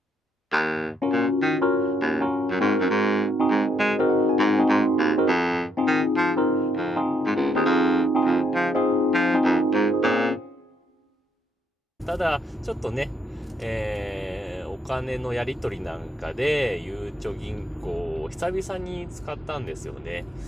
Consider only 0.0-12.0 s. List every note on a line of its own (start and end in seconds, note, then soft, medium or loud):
0.53 0.90 D#2 loud
1.02 1.37 C#4 medium
1.02 1.37 F4 medium
1.02 1.37 F#4 medium
1.02 1.37 A#4 medium
1.12 1.27 A#2 medium
1.42 1.57 D#3 medium
1.61 1.96 C#4 loud
1.61 1.96 F4 medium
1.61 1.97 F#4 medium
1.61 1.97 A#4 loud
2.01 2.23 D#2 medium
2.21 2.56 C#4 medium
2.21 2.56 F4 medium
2.21 2.56 F#4 medium
2.21 2.56 A#4 medium
2.51 2.58 F#2 medium
2.60 2.75 G#2 medium
2.60 3.20 C4 loud
2.60 3.20 D#4 medium
2.60 3.20 F#4 medium
2.60 3.20 A#4 loud
2.80 2.88 F#2 medium
2.90 3.27 G#2 loud
3.40 3.74 C4 medium
3.40 3.75 D#4 medium
3.40 3.75 F#4 medium
3.40 3.75 G#4 loud
3.50 3.64 G#2 medium
3.79 3.94 G#3 medium
3.79 4.07 D#5 medium
3.99 4.34 C4 medium
3.99 4.34 D#4 medium
3.99 4.34 F#4 loud
3.99 4.34 A#4 loud
4.09 4.28 F#5 medium
4.29 4.66 G#5 medium
4.39 4.61 G#2 medium
4.59 4.93 C4 medium
4.59 4.94 D#4 medium
4.59 4.94 F#4 medium
4.59 4.94 G#4 medium
4.69 4.83 G#2 loud
4.69 5.24 C6 medium
4.99 5.13 D#2 medium
5.18 5.28 C4 medium
5.18 5.28 D#4 medium
5.18 5.28 F#4 medium
5.18 5.28 A#4 loud
5.28 5.65 F2 loud
5.77 6.12 C4 loud
5.77 6.12 D#4 medium
5.77 6.13 F4 medium
5.77 6.13 G#4 loud
5.88 6.02 D#3 medium
6.17 6.32 F3 medium
6.37 6.72 C4 loud
6.37 6.72 D#4 medium
6.37 6.72 F4 medium
6.37 6.72 A#4 loud
6.77 6.99 F2 medium
6.96 7.31 C4 medium
6.96 7.31 D#4 medium
6.96 7.31 F4 medium
6.96 7.31 G#4 medium
7.26 7.33 G#2 medium
7.36 7.51 C#2 medium
7.55 7.63 D#2 medium
7.55 7.90 C4 medium
7.55 7.91 D#4 medium
7.55 7.91 F4 medium
7.55 7.91 G#4 loud
7.66 8.02 F2 loud
8.15 8.50 C4 medium
8.15 8.50 D#4 medium
8.15 8.50 F4 medium
8.15 8.50 G#4 loud
8.25 8.40 F2 medium
8.55 8.70 F3 medium
8.74 9.09 C4 loud
8.74 9.09 D#4 medium
8.74 9.10 F4 medium
8.74 9.10 G#4 loud
9.14 9.36 F3 medium
9.34 9.69 C4 medium
9.34 9.44 D#4 medium
9.34 9.44 F4 medium
9.34 9.44 G#4 medium
9.44 9.59 F2 medium
9.44 9.73 F4 medium
9.44 9.72 A#4 medium
9.74 9.88 G#2 medium
9.74 9.93 F4 medium
9.74 9.92 C5 medium
9.94 10.22 D#4 soft
9.94 10.03 G#4 medium
10.03 10.31 A#2 loud
10.03 10.31 C4 medium
10.03 10.31 C#4 medium
10.03 10.31 F4 medium
10.03 10.31 G#4 medium